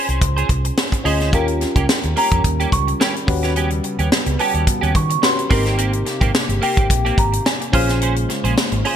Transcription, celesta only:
0.00 1.01 C6 loud
2.17 2.69 A#5 medium
2.73 2.85 C#6 loud
3.02 3.53 B5 medium
4.40 4.92 A5 medium
4.96 5.22 C#6 loud
5.24 5.75 C6 medium
6.63 7.20 G5 medium
7.19 7.47 A#5 medium
7.46 7.72 G#5 medium
7.74 8.96 F6 loud

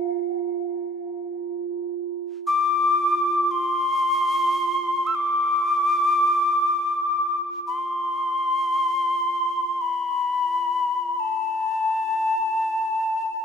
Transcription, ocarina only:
2.47 3.47 D6 medium
3.47 3.52 D6 medium
3.51 5.08 C6 medium
5.07 5.17 E6 medium
5.15 7.39 D6 medium
7.68 9.83 C6 medium
9.81 11.21 B5 medium
11.20 13.44 A5 medium

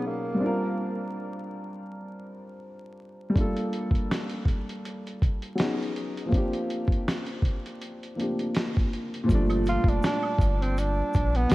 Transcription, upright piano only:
0.00 0.40 B2 medium
0.00 0.39 F#3 medium
0.00 0.40 C#4 medium
0.00 0.41 D#4 medium
0.00 0.42 G#4 medium
0.34 3.28 G3 medium
0.34 3.31 C4 medium
0.40 3.32 D4 medium
0.40 3.33 F4 medium
0.46 3.35 A#4 medium
3.30 5.51 G3 medium
3.30 3.41 A3 medium
3.35 5.55 A#3 medium
3.35 5.54 D4 medium
3.35 5.55 F4 medium
3.41 5.56 A4 medium
5.55 6.31 F#3 medium
5.55 6.31 B3 medium
5.55 6.32 C#4 medium
5.60 6.33 D#4 medium
5.60 6.34 G#4 medium
6.26 8.10 F3 medium
6.26 8.12 A#3 medium
6.31 8.13 C4 medium
6.31 8.14 D4 medium
6.37 8.16 G4 medium
8.16 9.24 F3 soft
8.16 9.28 A#3 soft
8.16 9.29 C4 soft
8.20 9.30 D4 soft
8.20 9.30 G4 medium
9.24 11.44 A#2 medium
9.24 11.45 F3 medium
9.29 11.47 G3 medium
9.29 11.48 A3 medium
9.35 11.50 D4 medium
11.49 11.55 B2 medium
11.49 11.55 D#3 soft

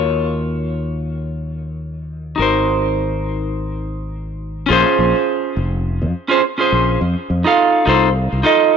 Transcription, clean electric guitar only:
0.00 2.34 F4 medium
0.00 2.35 F#4 medium
0.00 2.36 A#4 medium
0.00 2.37 C#5 medium
2.36 4.65 D#4 medium
2.36 4.66 F#4 medium
2.40 4.67 A#4 medium
2.40 4.68 C5 medium
4.66 5.55 C#4 loud
4.66 5.56 F4 medium
4.71 5.57 G#4 medium
4.71 5.58 C5 loud
6.28 6.40 C#4 medium
6.28 6.41 F4 medium
6.28 6.41 G#4 medium
6.28 6.42 C5 medium
6.58 6.98 C#4 medium
6.58 6.99 F4 medium
6.58 6.99 G#4 medium
6.58 7.00 C5 medium
7.44 7.83 D#4 medium
7.44 7.84 F4 medium
7.44 7.85 A4 medium
7.44 7.85 F5 medium
7.86 8.08 D#4 medium
7.86 8.08 F4 medium
7.86 8.09 A4 medium
7.86 8.09 C5 loud
8.43 8.77 D#4 medium
8.43 8.77 F4 medium
8.43 8.77 A4 medium
8.43 8.77 D#5 loud

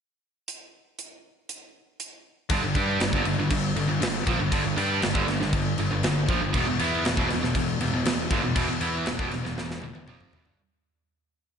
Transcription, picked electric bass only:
2.50 2.62 G1 medium
2.63 2.74 G1 medium
2.75 2.99 G2 medium
3.00 3.12 G1 medium
3.13 3.23 G1 medium
3.24 3.37 G1 medium
3.37 3.50 G1 medium
3.51 3.74 G1 medium
3.75 3.87 G1 medium
3.88 4.00 G1 medium
4.01 4.25 G1 medium
4.27 4.39 A#1 medium
4.39 4.51 G1 medium
4.52 4.64 G1 loud
4.65 4.76 G1 medium
4.77 5.00 G2 medium
5.03 5.14 G1 medium
5.15 5.27 G1 medium
5.28 5.40 G1 medium
5.40 5.52 G1 medium
5.53 5.76 G1 medium
5.78 5.90 G1 medium
5.92 6.03 G1 medium
6.04 6.27 G1 medium
6.29 6.40 A#1 loud
6.40 6.53 G1 medium
6.54 6.66 E1 loud
6.66 6.78 E1 medium
6.80 7.03 E2 medium
7.05 7.17 E1 medium
7.18 7.29 E1 medium
7.30 7.42 E1 medium
7.42 7.54 E1 medium
7.55 7.79 E1 medium
7.81 7.92 E1 medium
7.92 8.04 E1 medium
8.05 8.29 E1 medium
8.31 8.43 G1 loud
8.44 8.55 E1 medium
8.56 8.68 E1 medium
8.69 8.81 E1 medium
8.82 9.05 E2 medium
9.08 9.18 E1 medium
9.19 9.31 E1 medium
9.33 9.44 E1 medium
9.45 9.57 E1 medium
9.57 9.81 E1 medium
9.83 9.94 E1 medium
9.95 10.07 E1 medium
10.07 10.31 F1 medium
10.33 10.44 E1 loud
10.45 10.57 G1 medium

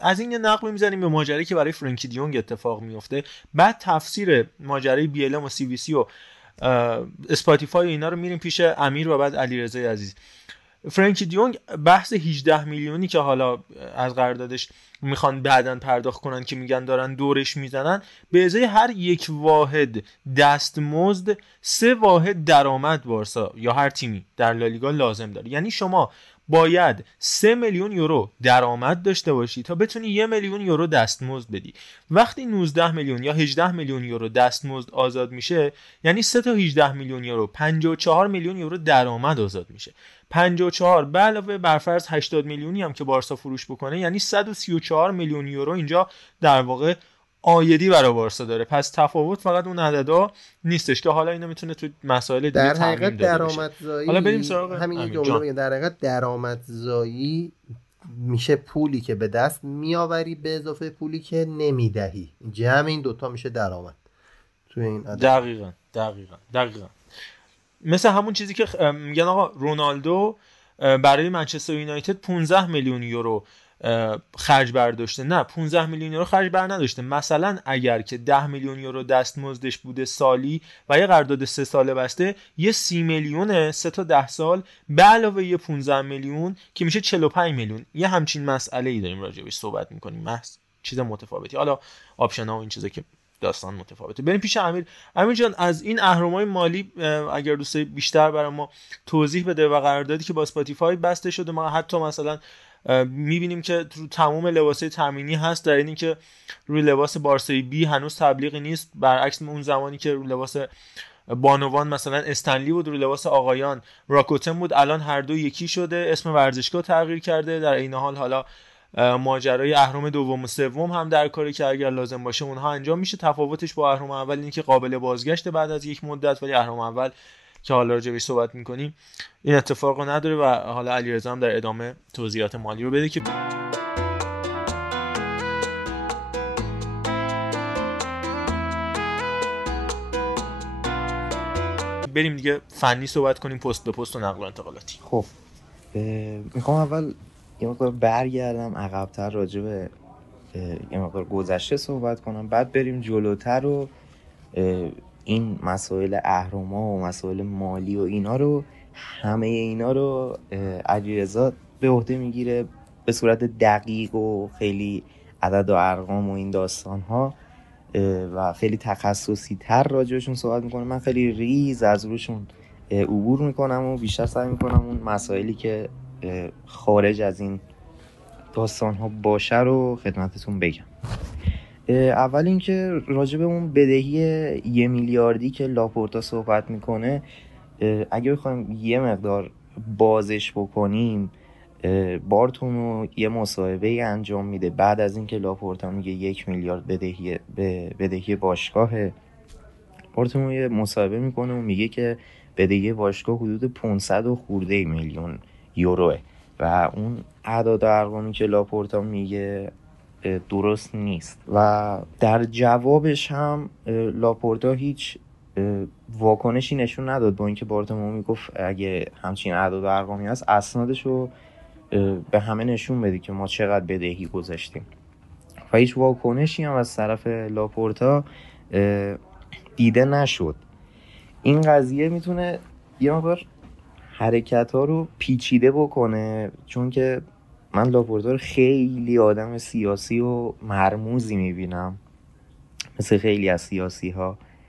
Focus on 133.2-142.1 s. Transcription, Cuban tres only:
133.25 133.72 B3 medium
133.73 133.96 D4 medium
133.96 134.43 B4 medium
134.44 134.90 D4 medium
134.91 135.38 B3 medium
135.38 135.85 E4 medium
135.86 136.32 G#4 medium
136.34 136.57 B4 medium
136.57 137.04 G#4 medium
137.05 137.51 C4 medium
137.52 137.75 E4 medium
137.75 138.22 C5 medium
138.23 138.69 E4 medium
139.18 139.64 E4 medium
139.66 140.12 G#4 medium
140.13 140.36 B4 medium
140.36 140.83 G#4 medium
140.84 141.30 B3 medium
141.31 141.54 D4 medium
141.55 142.01 B4 medium

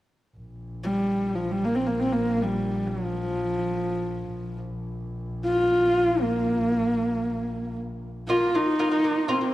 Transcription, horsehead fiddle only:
0.84 1.36 G3 medium
1.35 1.53 F3 medium
1.52 1.66 G3 medium
1.64 1.77 A#3 medium
1.75 1.88 C4 medium
1.87 2.02 A#3 medium
2.00 2.14 C4 medium
2.12 2.43 A#3 medium
2.42 2.89 G3 medium
2.87 4.60 F3 medium
5.45 6.23 F4 medium
6.21 7.77 A#3 medium
8.29 8.57 F4 medium
8.56 9.31 D#4 medium
9.30 9.53 C4 medium

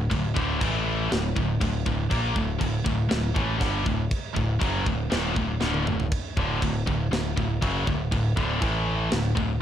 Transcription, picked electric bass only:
0.11 0.34 D1 medium
0.37 0.60 D1 medium
0.61 1.07 A1 medium
1.12 1.34 D1 medium
1.36 1.59 D1 medium
1.62 1.85 D1 medium
1.86 2.09 D1 medium
2.11 2.34 A#1 loud
2.36 2.59 D1 medium
2.61 2.84 D1 medium
2.86 3.09 D1 medium
3.11 3.34 D1 medium
3.37 3.60 A1 loud
3.61 3.84 G1 loud
3.87 4.10 D1 medium
4.37 4.60 D1 medium
4.61 4.84 F#1 medium
4.87 5.10 D1 medium
5.12 5.35 D#1 loud
5.37 5.60 D1 medium
5.62 5.85 D1 loud
5.88 6.10 D1 medium
6.38 6.60 D1 loud
6.63 6.85 D1 medium
6.87 7.10 D1 medium
7.11 7.34 D1 medium
7.38 7.60 D1 medium
7.63 7.85 F#1 loud
7.87 8.10 D1 medium
8.12 8.35 D1 medium
8.37 8.60 D1 medium
8.62 9.08 A1 loud
9.12 9.35 D1 medium
9.38 9.60 D1 medium

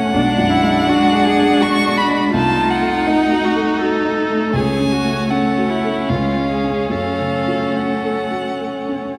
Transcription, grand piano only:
0.00 0.10 A1 medium
0.00 0.18 A2 soft
0.00 0.17 A3 soft
0.00 0.18 C#4 soft
0.00 0.18 F#4 soft
0.00 0.17 A4 soft
0.14 2.29 B1 medium
0.38 0.77 F#2 soft
0.63 1.02 G#3 soft
0.87 1.26 D4 soft
1.12 1.51 G#4 soft
1.38 1.76 D4 soft
1.62 2.00 G#4 soft
1.86 2.24 D4 soft
2.08 2.33 G#3 soft
2.33 4.50 C2 soft
2.57 2.97 C3 soft
2.82 3.21 A3 soft
3.07 3.46 D#4 soft
3.31 3.71 F#4 soft
3.56 3.95 A4 soft
3.81 4.20 F#4 soft
4.05 4.44 D#4 soft
4.31 4.55 A3 soft
4.54 6.04 C#2 soft
4.79 5.19 C#3 soft
5.05 5.46 A3 soft
5.31 5.72 C#4 soft
5.58 5.99 F#4 soft
5.84 6.09 A4 soft
6.09 6.88 C#2 soft
6.37 6.79 G#3 soft
6.64 6.88 C#4 soft
6.64 6.88 G#4 soft
6.90 9.18 F#2 soft
7.20 7.64 C#3 soft
7.48 7.92 F#3 soft
7.76 8.20 C#4 soft
8.03 8.48 A4 soft
8.31 8.76 F#4 soft
8.60 9.04 A4 soft
8.89 9.18 C#4 soft

